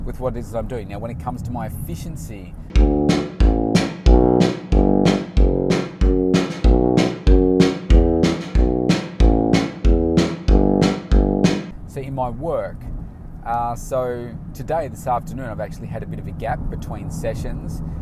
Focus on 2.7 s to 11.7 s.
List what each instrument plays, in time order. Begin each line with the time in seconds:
2.75 tuba D2, kick
3.09 snare, hi-hat pedal
3.40 tuba A1, kick
3.75 snare, hi-hat pedal
4.06 tuba B1, kick
4.40 snare
4.72 tuba G1, kick
5.05 snare
5.37 tuba F#1, kick
5.70 snare
6.01 tuba F#2, kick
6.34 snare
6.50 snare
6.64 tuba B1, kick
6.97 snare
7.27 tuba F#2, kick
7.60 snare
7.90 tuba E2, kick
8.23 snare
8.40 snare
8.55 tuba B1, kick
8.89 snare
9.19 tuba A1, kick
9.53 snare
9.84 tuba E2, kick
10.17 snare
10.48 tuba G1, kick
10.81 snare
11.11 tuba G1, kick
11.44 snare